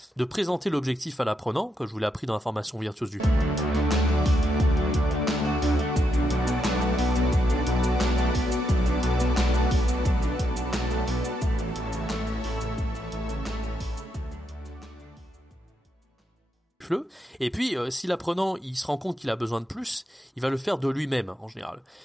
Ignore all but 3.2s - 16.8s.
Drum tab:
HH |xxxxxxoxxxxxxxox|xxxxxxoxxxxxxxox|xxxxxxoxxxxxxxox|xxxxxxoxxxxxxxox|
SH |----------------|xx-xxx-xxx-xxx-x|xx-xxx-xxx-xxx-x|xx-xxx-xxx-xxx-x|
CP |----x-------x---|----x-------x---|----x-------x---|----x-------x---|
SD |---oo-------o---|----o-------o---|---oo-------o---|----o-------o---|
BD |o-----o-o-o-----|o-------o-----o-|o-----o-o-o-----|o-------o-----o-|

HH |xxxxxxoxxxxxxxox|
SH |xx-xxx-xxx-xxx-x|
CP |----x-------x---|
SD |---oo-------o---|
BD |o-----o-o-o-----|